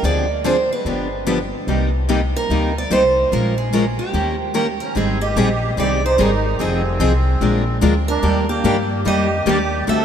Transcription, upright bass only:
0.03 D2
0.85 G1
1.67 C2
2.49 D2
2.90 C2
3.32 A#1
4.13 D#2
4.95 G#1
5.36 A#1
5.77 C2
6.18 G#1
6.59 F1
7.00 C2
7.41 A#1
7.82 D2
8.23 D#2
8.64 G2
9.05 F2
9.46 D#2
9.88 D2

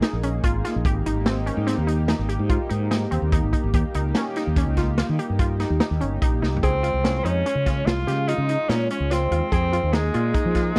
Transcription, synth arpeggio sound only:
0.03 D#4
0.24 C#4
0.44 F4
0.65 F4
0.86 G4
1.06 D#4
1.26 C4
1.46 C#4
1.67 C4
1.87 D#4
2.08 D#4
2.29 G4
2.49 F4
2.70 D#4
2.91 D#4
3.11 C4
3.32 D#4
3.53 D#4
3.74 G4
3.95 D#4
4.16 C#4
4.37 D#4
4.57 C#4
4.77 F4
4.98 F4
5.19 G4
5.39 F4
5.60 D#4
5.80 D#4
6.01 C#4
6.22 D#4
6.42 D#4
6.63 G#4
6.83 F4
7.04 C#4
7.25 D#4
7.46 C#4
7.66 F4
7.87 F4
8.07 G4
8.29 F4
8.50 D#4
8.70 D#4
8.91 C#4
9.11 F4
9.32 F4
9.52 G#4
9.73 F4
9.93 D#4
10.14 F4
10.34 D#4
10.55 F4

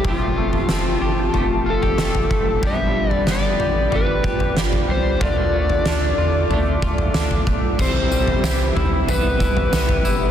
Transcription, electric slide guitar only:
0.09 F4
1.70 A4
2.67 E5
3.11 D5
3.31 D5
3.95 B4
4.91 C5
5.23 D5
7.81 C5
9.10 B4

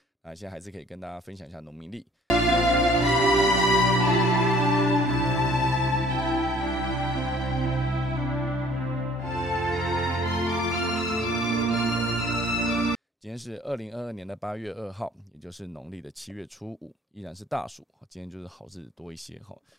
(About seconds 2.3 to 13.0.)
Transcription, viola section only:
Already playing: D4 F4
2.53 C4
3.05 D4 G4
3.56 G4
4.06 E4
4.56 D4
5.07 C4 E4
6.12 E4
6.64 D4
7.16 C4
7.68 E4
8.21 D4
8.73 C4
9.24 C4 F4
10.25 A3
11.23 A#3 F4
12.21 A#3 D4

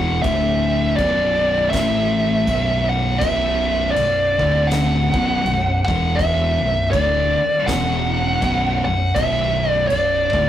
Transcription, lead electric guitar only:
Already playing: F#5
0.22 E5
0.96 D5
1.70 E5
2.89 F#5
3.18 E5
3.91 D5
4.67 F#5
5.85 F#5
6.16 E5
6.91 D5
7.66 F#5
8.85 F#5
9.14 E5
9.71 D5
9.87 D5

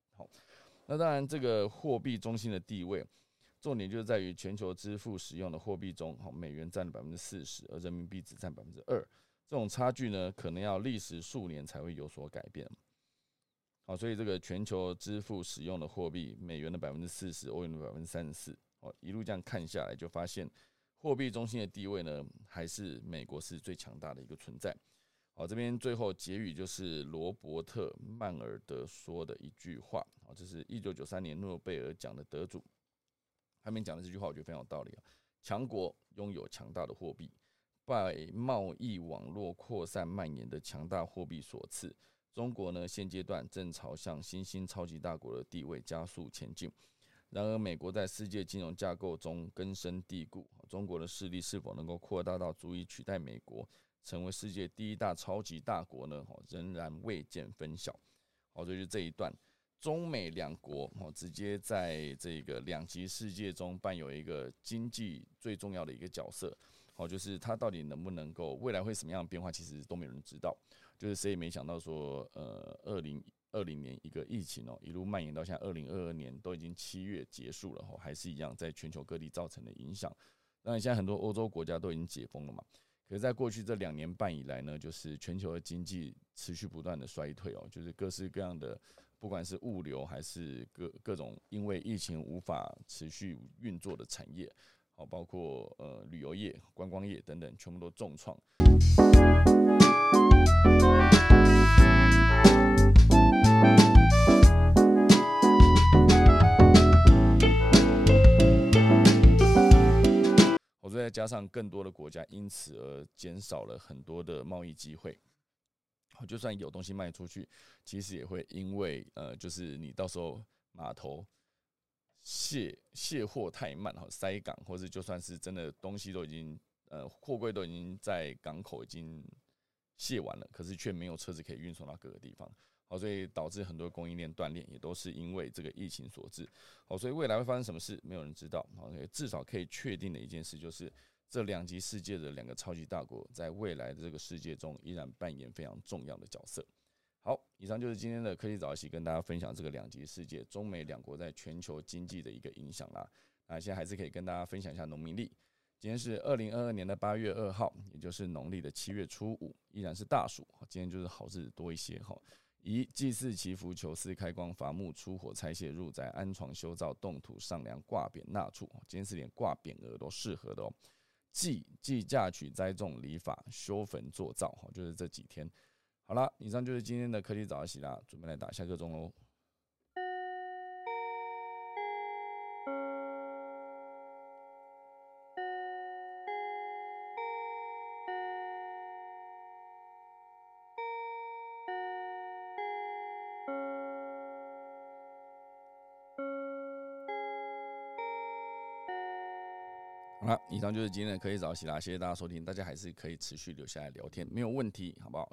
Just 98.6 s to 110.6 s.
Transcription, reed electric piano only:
Already playing: G#3 B3 D4 F#4
98.98 G#3 B3 D4 F#4
99.46 G#3 B3 D4 F#4
100.12 G#3 B3 D4 F#4
100.65 G#3 B3 D4 F#4
101.30 G#3 B3 D4 F#4
101.79 G3 B3 C#4 E4
102.44 G3 B3 C#4 G4
103.10 G3 B3 C#4 E4
103.62 G3 B3 C#4 E4
104.27 G3 B3 C#4 E4
104.76 G#3 B3 D4 F#4
105.42 G#3 B3 D4 F#4
105.94 G#3 B3 D4 F#4
106.59 G#3 B3 D4 F#4
107.05 G3 B3 C#4 E4
107.72 G3 B3 C#4 E4
108.38 B2 G3 C#4 E4
108.89 G3 B3 C#4 E4
109.56 G3 B3 C#4 F#5
110.03 G3 B3 C#4 E4

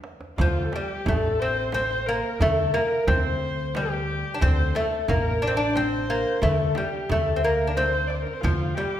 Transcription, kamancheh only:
0.38 F4
0.64 A4
0.73 G4
1.05 A4
1.39 C5
1.73 C5
2.06 A#4
2.12 C5
2.21 A#4
2.40 A4
2.76 A#4
3.09 C5
3.74 G4
4.42 C5
4.75 A4
5.09 A#4
5.42 D5
5.54 D5
5.74 C5
6.44 A4
6.76 G4
7.09 A4
7.43 A#4
7.76 C5
8.07 D5
8.15 C5
8.22 A#4
8.33 C5
8.41 F4
8.75 G4

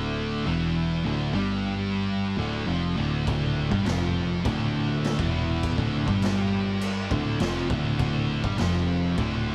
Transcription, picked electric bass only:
Already playing: D1
0.46 E1
1.05 D1
1.34 G1
2.37 D1
2.68 F1
2.98 D1
3.27 D1
3.72 G1
3.85 F1
4.45 D1
5.19 E1
5.78 D1
6.08 G1
7.11 D1
7.41 F1
7.70 D1
8.00 D1
8.44 G1
8.59 F1
9.18 D1

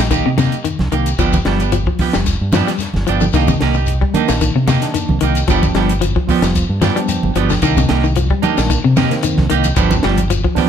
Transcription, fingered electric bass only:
0.00 A#1
0.26 C3
0.80 C2
0.92 C2
1.19 G1
1.45 G1
2.00 muted fingered electric bass stroke
2.15 F1
2.41 G2
2.95 G1
3.09 G1
3.35 C2
3.62 C2
4.16 muted fingered electric bass stroke
4.29 A#1
4.55 C3
5.10 C2
5.22 C2
5.49 G1
5.74 G1
6.29 muted fingered electric bass stroke
6.42 F1
6.69 G2
7.23 G1
7.35 G1
7.63 C2
7.90 C2
8.44 muted fingered electric bass stroke
8.58 A#1
8.85 C3
9.39 C2
9.51 C2
9.77 G1
10.05 G1
10.57 muted fingered electric bass stroke

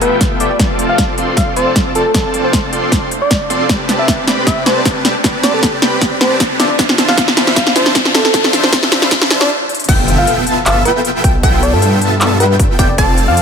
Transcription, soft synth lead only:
0.02 B4
0.40 D5
0.50 D5
0.89 F5
1.37 F5
1.56 C5
1.95 A4
2.06 A4
2.15 A4
2.44 C5
3.22 D5
3.99 E5
4.47 E5
4.66 C5
5.43 D5
5.54 A4
6.21 C5
6.59 D5
6.70 D5
7.08 F5
7.56 F5
7.75 C5
8.14 A4
8.25 A4
8.34 A4
8.64 C5
9.41 D5
10.18 F5
10.66 F5
10.85 B4
11.63 D5
11.73 A4
11.82 A4
12.40 B4
12.79 D5
12.89 D5
13.28 F5

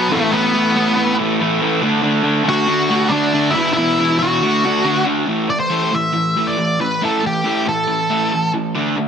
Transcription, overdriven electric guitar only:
0.10 A2 E3 A3
0.31 A2 E3 A3
0.54 A2 E3 A3
0.75 A2 E3 A3
0.97 A2 E3 A3
1.19 A2 E3 A3
1.40 A2 E3 A3
1.62 A2 E3 A3
1.83 D3 A3 D4
2.03 D3 A3 D4
2.24 D3 A3 D4
2.44 D3 A3 D4
2.67 D3 A3 D4
2.90 D3 A3 D4
3.10 D3 A3 D4
3.33 D3 A3 D4
3.54 E2 B2 E3
3.78 E2 B2 E3
4.00 E2 B2 E3
4.20 E2 B2 E3
4.42 D3 A3 D4
4.64 D3 A3 D4
4.84 D3 A3 D4
5.05 D3 A3 D4
5.26 A2 E3 A3
5.49 A2 E3
5.70 A2 E3 A3
5.92 A2 E3
6.13 A2 E3
6.37 A2 E3 A3
6.58 A2 E3
6.80 A2 E3
7.02 A2 E3 A3
7.24 A2 E3
7.44 A2 E3 A3
7.66 A2 E3
7.88 A2 E3
8.10 A2 E3 A3
8.32 A2 E3
8.54 A2 E3
8.75 D3 A3 D4
8.97 D3 A3

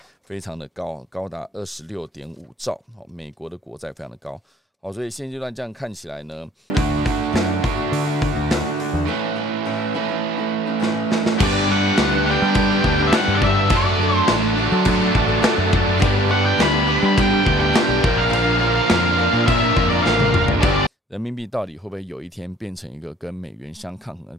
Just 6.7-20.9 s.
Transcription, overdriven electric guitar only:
6.75 D3 A3 D4 F#4
7.62 D3 A3 D4 F#4
9.06 A2 E3 A3 C#4
9.10 E4
9.95 A2 E3 A3 C#4 E4
11.38 G2 D3 G3 B3 D4 G4
11.69 G2 D3 G3 B3 D4 G4
11.98 G2 D3 G3 B3 D4 G4
12.28 G2 D3 G3 B3 D4 G4
12.55 G2 D3 G3 B3 D4 G4
12.84 G2 D3 G3 B3 D4 G4
13.12 G2 D3 G3 B3 D4 G4
13.41 G2 D3 G3 B3 D4 G4
13.69 F#3 A3 D4 A4
13.99 F#3 A3 D4 A4
14.29 F#3 A3 D4 A4
14.57 F#3 A3 D4 A4
14.85 F#3 A3 D4 A4
15.14 F#3 A3 D4 A4
15.41 F#3 A3 D4 A4
15.73 F#3 A3 D4 A4
16.01 G2 D3 G3 B3 D4 G4
16.30 G2 D3 G3 B3 D4 G4
16.59 G2 D3 G3 B3 D4 G4
16.86 G2 D3 G3 B3 D4 G4
17.16 G2 D3 G3 B3 D4 G4
17.45 G2 D3 G3 B3 D4 G4
17.74 G2 D3 G3 B3 D4 G4
18.03 A#2 D3 F3 A#3 D4 A#4
18.32 A#2 D3 F3 A#3 D4 A#4
18.60 A#2 D3 F3 A#3 D4 A#4
18.88 A#2 D3 F3 A#3 D4 A#4
19.16 A#2 D3 F3 A#3 D4 A#4
19.46 A#2 D3 F3 A#3 D4 A#4
19.76 A#2 D3 F3 A#3 D4 A#4
20.06 A#2 D3 F3 A#3 D4 A#4
20.33 A#2 D3 F3 A#3 D4 A#4
20.63 G2 D3 G3 B3 D4 G4

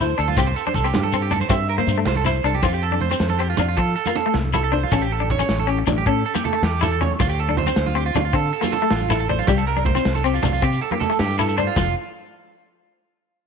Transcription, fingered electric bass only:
Already playing: D2
0.19 D2
0.37 C2
0.75 C2
0.94 G2
1.49 G2
1.87 G2
2.06 C2
2.44 C2
2.63 F2
3.20 F2
3.58 F2
3.77 F3
4.35 C2
4.92 A1
5.49 A1
5.87 A1
6.06 A2
6.62 E2
7.20 D2
7.77 D2
8.15 D2
8.33 D3
8.91 A1
9.48 C2
10.06 C2
10.43 C2
10.62 C3
11.20 G2
11.76 F1

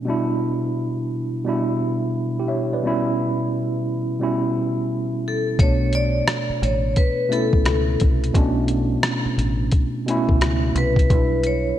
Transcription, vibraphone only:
5.28 A4
5.60 C#5
5.95 D5
6.64 C#5
6.97 B4
7.32 A4
10.78 B4
11.47 C#5

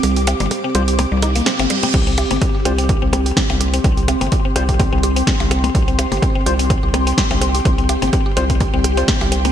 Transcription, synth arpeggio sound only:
0.04 G3
0.17 G4
0.27 C4
0.40 G3
0.51 G4
0.64 C4
0.75 G3
0.88 G4
0.99 C4
1.12 G3
1.23 D#4
1.36 A#3
1.46 C4
1.59 C4
1.70 G3
1.83 C4
1.94 C4
2.07 C4
2.18 G4
2.31 C4
2.42 C4
2.55 G4
2.65 C4
2.78 C4
2.89 G4
3.02 C4
3.13 C4
3.26 G4
3.37 C4
3.50 C4
3.60 G4
3.74 C4
3.84 C4
3.97 G4
4.08 C4
4.21 C4
4.32 G4
4.45 C4
4.56 C4
4.69 G4
4.79 C4
4.93 C4
5.03 G4
5.16 C4
5.27 C4
5.40 G4
5.51 C4
5.64 C4
5.75 G4
5.88 C4
5.99 C4
6.12 G4
6.22 C4
6.35 C4
6.46 G4
6.59 C4
6.70 C4
6.83 G4
6.94 C4
7.07 C4
7.18 G4
7.31 C4
7.42 C4
7.55 G4
7.65 C4
7.78 C4
7.89 G4
8.02 C4
8.13 C4
8.26 G4
8.37 C4
8.50 C4
8.61 G4
8.74 C4
8.97 C4
9.08 C4
9.21 G4
9.32 C4
9.45 C4

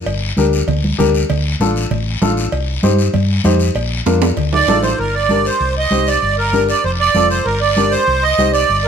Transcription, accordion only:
4.53 D5
4.83 C5
4.99 A#4
5.15 D5
5.46 C5
5.78 D#5
6.08 D5
6.38 A#4
6.70 D5
6.84 C5
7.00 D5
7.30 C5
7.45 A#4
7.61 D5
7.91 C5
8.23 D#5
8.53 D5

